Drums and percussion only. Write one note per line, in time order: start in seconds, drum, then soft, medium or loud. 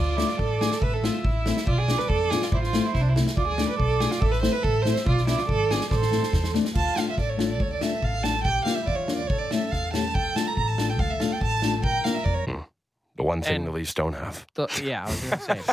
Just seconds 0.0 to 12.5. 0.18 snare medium
0.29 snare soft
0.39 kick medium
0.61 snare medium
0.71 snare medium
0.82 kick medium
1.04 snare medium
1.25 kick medium
1.46 snare medium
1.57 snare medium
1.67 kick medium
1.88 snare medium
1.99 snare soft
2.10 kick medium
2.31 snare medium
2.42 snare medium
2.52 kick medium
2.64 snare soft
2.73 snare medium
2.95 kick medium
2.95 snare soft
3.16 snare medium
3.27 snare medium
3.37 kick medium
3.58 snare medium
3.80 kick medium
4.00 snare medium
4.11 snare medium
4.22 kick medium
4.33 snare soft
4.43 snare medium
4.64 kick medium
4.85 snare medium
4.96 snare medium
5.07 kick medium
5.17 snare soft
5.27 snare medium
5.38 snare soft
5.49 kick medium
5.71 snare medium
5.81 snare medium
5.91 kick medium
5.91 snare soft
6.02 snare soft
6.12 snare medium
6.23 snare medium
6.33 kick medium
6.33 snare medium
6.44 snare medium
6.54 snare medium
6.65 snare medium
6.75 kick medium
6.75 crash medium
6.96 snare medium
7.18 kick medium
7.18 snare soft
7.39 snare medium
7.60 kick medium
7.81 snare medium
8.03 kick medium
8.24 snare medium
8.45 kick medium
8.66 snare medium
8.87 kick medium
9.08 snare medium
9.30 kick medium
9.51 snare medium
9.73 kick medium
9.73 snare soft
9.94 snare medium
10.15 kick medium
10.36 snare medium
10.57 kick medium
10.78 snare medium
10.99 kick medium
11.20 snare medium
11.41 kick medium
11.62 snare medium
11.84 kick medium
12.05 snare medium
12.26 kick medium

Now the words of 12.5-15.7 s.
Mm. The one thing and the Leafs don't have. The, yeah, I was going to say.